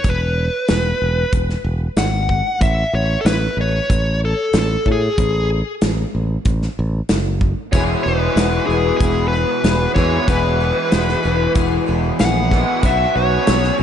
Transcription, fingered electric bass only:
0.04 0.48 E1 medium
0.70 0.92 E1 medium
1.02 1.23 E1 medium
1.33 1.55 E1 medium
1.64 1.87 E1 medium
1.97 2.40 G#1 medium
2.61 2.83 A1 medium
2.93 3.15 A1 medium
3.25 3.47 A1 medium
3.57 3.79 A1 medium
3.90 4.33 A1 medium
4.54 4.75 A1 medium
4.86 5.08 A2 medium
5.18 5.61 A1 medium
5.83 6.04 A1 medium
6.15 6.36 A1 medium
6.45 6.67 A1 medium
6.79 7.00 A1 medium
7.09 7.53 F#1 medium
7.73 7.95 E1 medium
8.06 8.27 E1 medium
8.36 8.58 E1 medium
8.69 8.90 E1 medium
9.00 9.44 E1 medium
9.64 9.86 E1 medium
9.95 10.18 E2 medium
10.28 10.71 E1 medium
10.93 11.14 E1 medium
11.25 11.46 E1 medium
11.56 11.77 E1 medium
11.89 12.10 E1 medium
12.20 12.63 A#1 medium
12.83 13.05 B1 medium
13.16 13.37 B1 medium
13.48 13.69 B1 medium

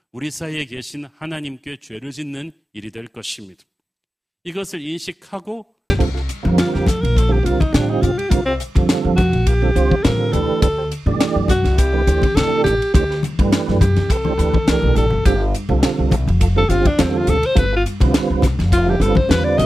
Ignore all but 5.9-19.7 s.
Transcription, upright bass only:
6.00 6.27 C2 medium
6.45 6.57 F2 medium
6.75 7.01 F2 medium
7.03 7.42 A#1 medium
7.45 7.59 C2 medium
7.74 8.00 A2 medium
8.03 8.17 G2 medium
8.31 8.58 C2 medium
8.76 8.88 F2 medium
9.05 9.31 F2 medium
9.33 9.72 A#1 medium
9.76 9.90 C2 medium
10.05 10.31 A2 medium
10.33 10.48 D2 medium
10.62 10.89 D2 loud
11.06 11.19 G2 medium
11.36 11.63 F#2 medium
11.64 12.04 C2 medium
12.07 12.22 D2 medium
12.36 12.63 C3 medium
12.64 12.79 A1 medium
12.94 13.21 D2 loud
13.39 13.51 G2 loud
13.68 13.95 F#2 medium
13.97 14.36 C2 medium
14.38 14.53 D2 medium
14.67 14.81 C2 medium
14.83 14.95 B1 medium
14.96 15.11 A1 medium
15.12 15.24 G1 medium
15.25 15.52 G1 loud
15.69 15.82 C2 medium
15.99 16.25 C2 medium
16.27 16.66 F1 medium
16.69 16.84 G1 medium
16.99 17.25 E2 medium
17.28 17.42 D2 medium
17.57 17.83 G1 medium
18.01 18.13 C2 loud
18.30 18.57 C2 medium
18.59 18.97 F1 medium
19.00 19.15 G1 medium
19.29 19.56 E2 medium
19.58 19.65 B1 medium

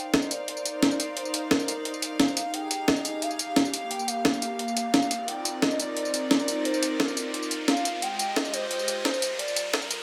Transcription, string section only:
0.00 3.87 D#4 medium
0.00 2.51 A#4 medium
0.00 2.51 C5 medium
0.00 2.51 D5 medium
0.00 5.24 F5 medium
2.54 5.25 G4 medium
2.54 3.90 G#4 medium
3.90 5.27 A#3 medium
5.28 8.00 C4 medium
5.28 8.00 D#4 medium
5.28 10.03 F4 medium
5.28 8.00 A#4 medium
5.28 8.00 D5 medium
8.02 9.38 G#3 medium
8.02 9.38 G4 medium
8.02 9.38 D#5 medium
9.39 10.03 G3 medium
9.39 10.03 A#4 medium

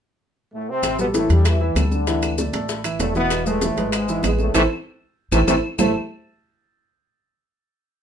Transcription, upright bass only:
0.83 1.26 A1 medium
1.29 1.73 E2 medium
1.75 2.48 D2 medium
2.53 2.96 A1 medium
2.99 3.71 E1 medium
3.77 4.20 G#1 medium
4.23 4.52 A1 medium
4.54 4.66 A1 medium
5.32 5.43 A1 loud
5.47 5.59 A1 medium
5.78 5.93 A1 medium

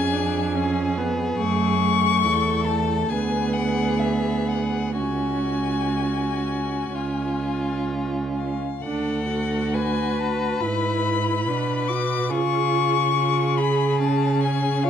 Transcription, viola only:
0.00 0.14 C#4 soft
0.13 0.56 D4 soft
0.55 0.99 C#4 soft
0.98 1.41 B3 soft
1.39 1.82 A3 soft
1.83 3.13 A3 soft
3.11 4.99 B3 soft
5.01 6.91 C#4 soft
6.96 8.59 C#4 soft
8.84 9.26 D4 soft
9.31 10.63 F#4 soft
10.61 11.49 E4 soft
11.48 11.91 D4 soft
11.89 12.31 F#4 soft
12.32 13.15 F4 soft
13.17 13.60 F4 soft
13.59 14.02 G#4 soft
14.00 14.85 C#4 soft
14.84 14.90 F4 soft

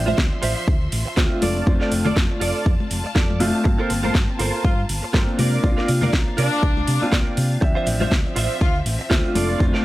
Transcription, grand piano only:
0.00 1.14 F3 medium
0.00 1.15 C4 medium
0.00 1.15 D4 medium
0.00 1.15 E5 medium
1.16 1.64 A3 medium
1.16 1.64 C4 medium
1.16 1.64 D4 medium
1.16 1.64 F4 medium
1.66 3.01 A3 medium
1.66 3.01 C4 medium
1.66 3.02 D4 medium
1.66 3.02 F4 medium
3.40 3.62 A3 medium
3.40 3.62 C4 medium
3.40 3.63 D4 medium
3.40 3.63 F4 loud
3.64 5.11 A#3 medium
3.64 5.11 C4 medium
3.64 5.11 F4 medium
3.64 5.12 A5 medium
5.13 5.61 A#3 medium
5.13 5.61 C4 medium
5.13 5.61 D4 medium
5.13 5.61 F4 medium
5.63 6.98 A#3 medium
5.63 6.98 C4 medium
5.63 6.98 D4 medium
5.63 6.98 F4 medium
7.01 7.59 A#3 medium
7.01 7.59 C4 medium
7.01 7.60 D4 medium
7.01 7.60 F4 medium
7.61 9.08 F3 medium
7.61 9.08 C4 medium
7.61 9.08 D4 medium
7.61 9.09 E5 medium
9.10 9.57 A3 medium
9.10 9.58 C4 medium
9.10 9.58 D4 medium
9.10 9.58 F4 medium
9.59 9.84 A3 medium
9.59 9.84 C4 medium
9.59 9.84 D4 medium
9.59 9.84 F4 loud

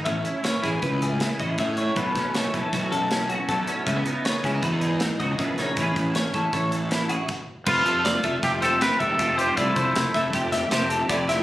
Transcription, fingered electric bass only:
0.07 0.22 A1 medium
0.64 0.79 A1 medium
0.82 1.28 C#2 medium
1.40 1.55 A1 medium
1.59 1.89 A2 medium
1.97 2.12 B1 medium
2.16 2.46 B1 medium
2.54 2.61 B1 medium
2.73 3.34 B1 medium
3.49 3.64 B1 medium
3.87 4.02 C#2 medium
4.44 4.59 C#2 medium
4.63 5.09 E2 medium
5.20 5.35 C#2 medium
5.39 5.69 A#1 medium
5.77 5.92 A1 medium
5.96 6.26 A1 medium
6.34 6.42 A1 medium
6.53 7.14 A1 medium
7.66 7.82 F1 medium
7.85 8.16 F1 medium
8.24 8.39 F1 medium
8.43 8.89 F1 medium
9.01 9.16 E1 medium
9.19 9.50 F1 loud
9.58 9.73 C2 medium
9.76 9.91 C2 medium
9.95 10.03 F1 medium
10.15 10.30 F1 medium
10.34 10.64 F1 medium
10.71 11.02 F1 medium
11.09 11.40 F1 medium

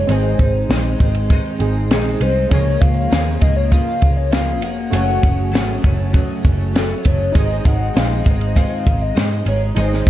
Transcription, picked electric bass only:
0.09 0.33 G#1 loud
0.39 0.64 G#1 loud
0.69 0.94 A#1 loud
1.00 1.37 G#1 medium
1.60 1.90 G#1 medium
1.90 2.15 A#1 medium
2.21 2.45 C2 medium
2.51 2.76 C#2 loud
2.82 3.06 C#2 loud
3.12 3.36 D#2 medium
3.42 3.78 C#2 medium
4.02 4.62 C#2 medium
4.62 4.87 F1 medium
4.93 5.17 F#1 loud
5.23 5.53 F#1 medium
5.53 5.77 G#1 loud
5.84 6.20 F#1 medium
6.45 6.93 F#1 loud
7.06 7.29 F#1 medium
7.35 7.59 G#1 loud
7.65 7.89 G#1 loud
7.96 8.20 A#1 loud
8.26 8.62 G#1 loud
8.87 9.11 G#1 loud
9.17 9.41 G#2 loud
9.46 9.70 G#1 medium
9.77 10.01 G#1 loud

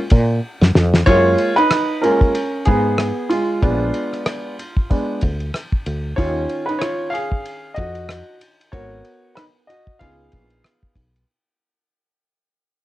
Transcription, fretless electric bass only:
0.12 0.39 A#2 medium
0.61 0.73 F#2 medium
0.75 1.03 F2 medium
1.07 1.35 F#2 medium
2.67 3.10 G#2 medium
3.63 3.90 A#1 medium
5.23 5.50 D2 medium
5.86 6.13 D2 medium
6.18 6.45 D#2 medium
7.78 8.21 F2 medium
8.73 9.00 G#1 medium
10.01 10.28 C#2 medium
10.33 10.60 A#1 medium
10.95 11.23 B1 medium

